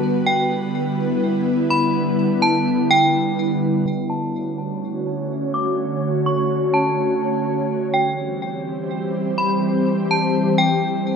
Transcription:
0.00 3.82 D3 medium
0.00 3.82 G3 medium
0.00 3.82 B3 medium
0.00 3.82 E4 medium
0.00 3.82 B4 medium
0.26 0.49 G5 medium
1.70 1.93 B5 medium
2.42 2.87 A5 medium
2.91 3.35 G5 loud
3.86 7.66 D3 medium
3.86 7.66 A3 medium
3.86 7.66 C#4 medium
3.86 7.66 F#4 medium
3.86 7.66 C#5 medium
4.10 4.33 A5 medium
5.54 5.77 D6 medium
6.26 6.71 C#6 medium
6.74 7.66 A5 medium
7.70 11.16 E3 medium
7.70 11.16 G3 medium
7.70 11.16 C4 medium
7.70 11.16 G4 medium
7.70 11.16 C5 medium
7.94 8.17 G5 medium
9.38 9.61 B5 medium
10.11 10.56 A5 medium
10.58 11.03 G5 medium

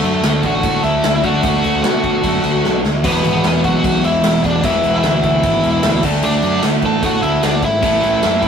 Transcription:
0.00 0.21 F#2 medium
0.00 1.21 D3 medium
0.00 0.40 A3 medium
0.00 1.22 A3 loud
0.00 1.23 D4 loud
0.00 0.45 A4 loud
0.04 crash medium
0.23 0.41 D2 loud
0.23 snare loud
0.23 crash medium
0.43 0.61 A1 medium
0.43 0.82 F#4 medium
0.43 0.82 F#5 loud
0.43 kick medium
0.43 crash medium
0.63 0.82 A2 loud
0.63 kick loud
0.63 crash medium
0.83 1.02 D2 medium
0.83 1.21 E4 medium
0.83 1.25 E5 loud
0.83 crash medium
1.04 1.22 D2 medium
1.04 snare loud
1.04 crash medium
1.22 1.41 D2 medium
1.22 2.82 D3 medium
1.22 2.82 A3 medium
1.22 2.83 D4 loud
1.22 1.43 F#4 medium
1.22 1.44 F#5 medium
1.22 kick medium
1.22 crash medium
1.43 1.62 D2 medium
1.43 1.82 F#4 medium
1.43 1.82 F#5 loud
1.43 kick loud
1.43 crash loud
1.64 1.82 D2 medium
1.64 crash medium
1.83 2.19 B2 medium
1.83 2.79 F#4 medium
1.83 2.79 F#5 medium
1.83 snare loud
1.83 crash medium
2.04 kick loud
2.04 crash medium
2.23 2.42 F#2 medium
2.23 kick loud
2.23 crash medium
2.43 2.61 D2 medium
2.43 crash medium
2.64 2.82 B1 medium
2.64 snare medium
2.84 3.02 D2 loud
2.84 snare medium
3.03 3.22 E1 medium
3.03 4.62 E2 loud
3.03 4.63 B2 loud
3.03 4.63 E3 medium
3.03 3.60 B3 medium
3.03 3.60 B4 medium
3.03 kick loud
3.03 splash loud
3.03 crash loud
3.24 3.42 G#1 medium
3.24 crash medium
3.44 3.62 E1 loud
3.44 snare loud
3.44 crash medium
3.64 3.82 B1 medium
3.64 4.01 F#4 medium
3.64 4.05 F#5 medium
3.64 kick loud
3.64 crash medium
3.84 4.02 B1 medium
3.84 kick loud
3.84 crash medium
4.03 4.21 E1 medium
4.03 4.41 E4 medium
4.03 4.41 E5 loud
4.03 crash medium
4.22 4.41 E1 loud
4.22 snare loud
4.22 crash loud
4.44 4.62 E1 medium
4.44 4.63 D4 medium
4.44 4.63 D5 medium
4.44 kick medium
4.44 crash medium
4.63 4.81 E1 medium
4.63 6.02 E2 loud
4.63 6.03 B2 loud
4.63 6.03 E3 loud
4.63 5.01 E4 medium
4.63 5.05 E5 loud
4.63 kick loud
4.63 crash loud
4.83 5.01 E1 medium
4.83 crash medium
5.03 5.40 D2 loud
5.03 6.01 E4 medium
5.03 6.01 E5 loud
5.03 snare loud
5.03 crash medium
5.23 kick loud
5.23 crash medium
5.43 5.61 G#1 loud
5.43 kick loud
5.43 crash medium
5.63 5.82 E1 medium
5.63 crash medium
5.83 6.01 D2 loud
5.83 snare loud
5.83 crash loud
6.03 6.21 D2 medium
6.03 7.62 D3 loud
6.03 7.63 A3 loud
6.03 7.63 D4 loud
6.03 kick loud
6.03 crash loud
6.23 6.42 D2 medium
6.23 6.61 D4 medium
6.23 6.62 D5 loud
6.23 crash loud
6.42 6.61 F#2 loud
6.42 crash medium
6.62 6.81 D2 medium
6.62 snare loud
6.62 crash loud
6.82 7.01 A1 medium
6.82 7.03 A4 medium
6.82 7.05 A5 loud
6.82 kick medium
6.82 crash medium
7.03 7.21 A2 medium
7.03 7.22 F#4 medium
7.03 7.22 F#5 loud
7.03 kick loud
7.03 crash loud
7.22 7.41 D2 medium
7.22 7.41 E4 medium
7.22 7.43 E5 loud
7.22 crash medium
7.43 7.61 D2 medium
7.43 7.62 D4 medium
7.43 7.63 D5 loud
7.43 snare loud
7.43 crash loud
7.62 7.83 G#1 medium
7.62 8.47 E4 medium
7.62 8.47 E5 loud
7.62 kick medium
7.62 crash medium
7.81 8.01 A1 medium
7.81 8.47 A2 loud
7.81 8.47 E3 loud
7.81 8.47 A3 loud
7.81 kick loud
7.81 crash loud
8.03 8.22 A1 medium
8.03 crash medium
8.23 8.47 F#2 loud
8.23 snare loud
8.23 crash medium
8.42 kick medium
8.42 crash medium

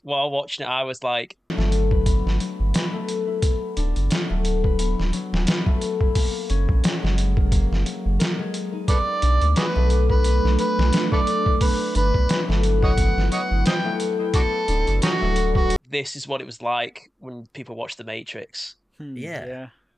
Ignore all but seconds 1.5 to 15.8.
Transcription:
1.50 2.39 F#3 loud
1.50 2.06 B3 medium
1.50 3.76 D4 loud
1.50 3.16 E4 medium
1.50 1.91 B4 medium
1.57 2.22 G1 medium
1.57 2.93 A3 loud
1.57 snare soft
1.72 closed hi-hat medium
1.91 2.74 B4 medium
1.91 kick medium
2.06 3.42 B3 medium
2.06 kick loud
2.06 closed hi-hat medium
2.26 2.39 G1 medium
2.26 snare soft
2.40 3.48 F#3 medium
2.40 closed hi-hat medium
2.60 2.73 G1 medium
2.74 4.64 B4 medium
2.74 snare loud
2.74 closed hi-hat medium
2.93 4.29 A3 medium
3.08 closed hi-hat medium
3.27 5.89 E4 medium
3.42 4.79 B3 medium
3.42 kick loud
3.42 closed hi-hat medium
3.77 3.94 D1 medium
3.77 6.56 D4 loud
3.77 closed hi-hat medium
3.96 4.09 F#1 medium
3.96 closed hi-hat soft
4.11 5.12 F#3 medium
4.11 snare loud
4.11 closed hi-hat medium
4.30 4.95 D1 medium
4.30 5.66 A3 medium
4.45 closed hi-hat medium
4.64 5.47 B4 medium
4.64 kick medium
4.79 6.21 B3 medium
4.79 closed hi-hat medium
4.99 5.12 D1 medium
4.99 snare soft
5.13 6.20 F#3 medium
5.13 closed hi-hat medium
5.33 5.46 D1 loud
5.33 snare soft
5.47 6.21 B4 medium
5.47 snare loud
5.47 closed hi-hat medium
5.66 6.21 A3 medium
5.66 kick medium
5.81 closed hi-hat medium
6.01 8.62 E4 medium
6.01 kick medium
6.15 7.51 A#3 medium
6.15 kick loud
6.15 open hi-hat medium
6.50 6.67 F#1 medium
6.50 9.28 C#4 loud
6.50 closed hi-hat medium
6.69 6.82 A#1 medium
6.69 kick medium
6.83 7.84 F#3 medium
6.83 snare loud
6.83 closed hi-hat medium
7.03 7.68 F#1 medium
7.03 8.38 G#3 loud
7.03 snare soft
7.18 closed hi-hat medium
7.37 8.19 A#4 medium
7.37 kick medium
7.51 8.94 A#3 medium
7.51 kick loud
7.51 closed hi-hat medium
7.71 7.84 F#1 medium
7.71 snare soft
7.85 8.93 F#3 medium
7.85 closed hi-hat medium
8.06 8.18 F#1 loud
8.19 8.94 A#4 medium
8.19 snare loud
8.19 closed hi-hat medium
8.39 8.93 G#3 loud
8.54 closed hi-hat medium
8.73 9.28 D#4 medium
8.88 11.58 A3 medium
8.88 10.24 B3 medium
8.88 11.58 D4 medium
8.88 8.97 A4 medium
8.88 14.30 B4 medium
8.88 8.98 B4 medium
8.88 9.51 D5 medium
8.88 kick loud
8.88 closed hi-hat medium
9.22 9.39 B1 medium
9.22 11.95 D4 loud
9.22 closed hi-hat medium
9.41 9.55 D2 medium
9.41 closed hi-hat soft
9.56 10.58 F#3 medium
9.56 9.64 F#4 medium
9.56 9.65 G#4 medium
9.56 10.04 B4 medium
9.56 snare loud
9.56 closed hi-hat medium
9.75 10.40 B1 medium
9.75 11.12 A3 loud
9.90 closed hi-hat medium
10.09 10.92 B4 medium
10.09 10.55 B4 medium
10.09 kick medium
10.24 11.60 B3 medium
10.24 closed hi-hat medium
10.44 10.57 B1 medium
10.44 snare soft
10.59 11.66 F#3 medium
10.59 11.07 B4 medium
10.59 closed hi-hat medium
10.78 10.91 B1 medium
10.78 snare medium
10.93 12.82 B4 medium
10.93 snare loud
10.93 closed hi-hat medium
11.12 12.48 A3 loud
11.12 11.20 A4 medium
11.12 11.20 B4 medium
11.12 11.57 D5 medium
11.12 kick medium
11.27 closed hi-hat medium
11.46 14.07 E4 medium
11.46 kick medium
11.61 12.97 B3 medium
11.61 14.31 E4 medium
11.61 11.93 B4 medium
11.61 kick loud
11.61 open hi-hat medium
11.95 12.12 G1 loud
11.95 14.68 D4 medium
11.95 12.43 B4 medium
11.95 closed hi-hat medium
12.14 12.27 B1 medium
12.14 kick medium
12.29 13.30 F#3 medium
12.29 snare loud
12.29 closed hi-hat medium
12.48 13.13 G1 medium
12.48 13.84 A3 loud
12.48 snare soft
12.63 closed hi-hat medium
12.82 13.65 B4 medium
12.82 12.92 C#5 medium
12.82 12.90 D#5 medium
12.82 13.27 F#5 medium
12.82 kick medium
12.97 14.34 B3 medium
12.97 kick loud
12.97 closed hi-hat medium
13.17 13.30 G1 medium
13.17 snare soft
13.31 14.39 F#3 medium
13.31 13.41 C#5 medium
13.31 13.41 D#5 medium
13.31 13.63 F#5 medium
13.31 closed hi-hat medium
13.51 13.64 G1 medium
13.65 15.54 B4 medium
13.65 13.75 C5 medium
13.65 13.73 D#5 medium
13.65 13.97 G5 medium
13.65 snare loud
13.65 closed hi-hat medium
13.85 15.21 A3 loud
14.00 closed hi-hat medium
14.19 15.76 E4 medium
14.34 15.69 B3 medium
14.34 14.41 D4 medium
14.34 15.76 F#4 medium
14.34 14.42 F#4 medium
14.34 14.96 A4 medium
14.34 15.76 D5 medium
14.34 kick loud
14.34 closed hi-hat medium
14.68 14.85 D1 medium
14.68 15.76 D4 loud
14.68 closed hi-hat medium
14.87 15.00 F#1 medium
14.87 closed hi-hat soft
15.02 15.76 F#3 loud
15.02 15.10 C#4 medium
15.02 15.10 D#4 medium
15.02 15.50 F#4 loud
15.02 snare loud
15.02 closed hi-hat medium
15.21 15.76 D1 medium
15.21 15.76 A3 loud
15.36 closed hi-hat medium
15.55 15.76 F#4 medium
15.55 15.76 B4 medium
15.55 kick medium
15.70 15.76 B3 medium
15.70 closed hi-hat medium

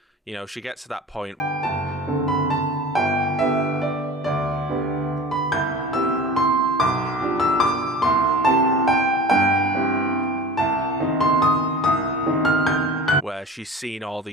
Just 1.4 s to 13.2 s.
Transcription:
1.40 1.61 D3 soft
1.40 1.61 B3 soft
1.40 1.61 G4 soft
1.40 1.64 G5 loud
1.63 2.06 F#1 medium
1.63 2.29 A5 loud
2.07 2.93 D3 soft
2.07 2.93 C4 soft
2.07 2.93 A4 medium
2.28 2.51 B5 loud
2.50 2.96 A5 loud
2.95 3.39 G1 medium
2.95 3.39 G5 loud
3.39 4.22 D3 soft
3.39 4.23 B3 soft
3.39 4.23 G4 medium
3.39 3.83 E5 loud
3.82 4.23 D5 medium
4.24 4.68 D2 medium
4.24 5.33 D5 loud
4.69 5.51 D3 medium
4.69 5.51 B3 medium
4.69 5.51 G4 medium
5.31 5.53 B5 loud
5.52 5.94 C2 medium
5.52 5.95 G6 loud
5.93 6.77 E3 medium
5.93 6.77 C4 medium
5.93 6.78 G4 medium
5.93 6.38 E6 loud
6.36 6.80 C6 loud
6.80 7.21 B1 medium
6.80 7.42 D6 loud
7.21 8.01 F3 medium
7.21 8.01 D4 medium
7.21 8.01 G4 medium
7.40 7.62 E6 loud
7.60 8.04 D6 loud
8.02 8.45 C2 medium
8.02 8.46 C6 loud
8.45 9.28 E3 medium
8.45 9.29 C4 medium
8.45 9.29 G4 medium
8.45 8.90 A5 loud
8.88 9.28 G5 loud
9.30 9.73 G2 medium
9.30 10.37 G5 loud
9.75 10.55 E3 medium
9.75 10.55 C4 medium
9.75 10.55 G4 medium
10.57 10.99 C2 medium
10.57 11.21 A5 loud
11.00 11.81 D#3 medium
11.00 11.81 C4 medium
11.00 11.81 D#4 medium
11.20 11.43 C6 loud
11.42 11.82 D#6 loud
11.84 12.25 C2 medium
11.84 12.47 D#6 loud
12.26 13.07 D#3 medium
12.26 13.06 C4 medium
12.26 13.07 D#4 medium
12.45 12.67 F6 loud
12.67 13.10 G6 loud
13.08 13.21 D2 medium
13.08 13.21 F#6 loud

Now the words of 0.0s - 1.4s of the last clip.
you know she gets to that point